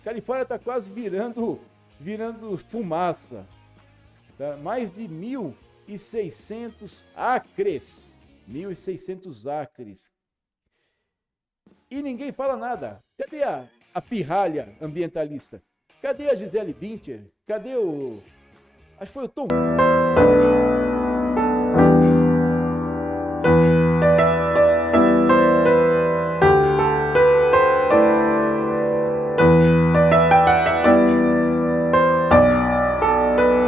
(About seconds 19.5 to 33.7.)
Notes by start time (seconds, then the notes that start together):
Already playing: E2 G3 B3 E4 D5 E5
19.79 C5
20.17 B1 A3 B3 D4 B4
21.37 A4
21.74 E2 G3 B3 D4
21.78 G4
23.44 E2 B4
24.02 D5
24.18 E5
24.56 D5
24.94 G3 B3 E4 E5
25.29 C5
25.66 B4
26.41 D2 G4
26.79 A4
27.15 B4
27.53 C5
27.90 A3 E4 D5
29.38 E2 B4
29.95 D5
30.12 E5
30.31 G5
30.47 F#5
30.66 E5
30.84 G3 B3 E4 D5
31.93 C5
32.31 B1 D5
33.02 A4
33.38 B4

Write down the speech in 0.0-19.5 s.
Califórnia está quase virando, virando fumaça. Tá? Mais de 1.600 acres. 1.600 acres. E ninguém fala nada. Cadê a, a pirralha ambientalista? Cadê a Gisele Bündchen? Cadê o... Acho que foi o Tom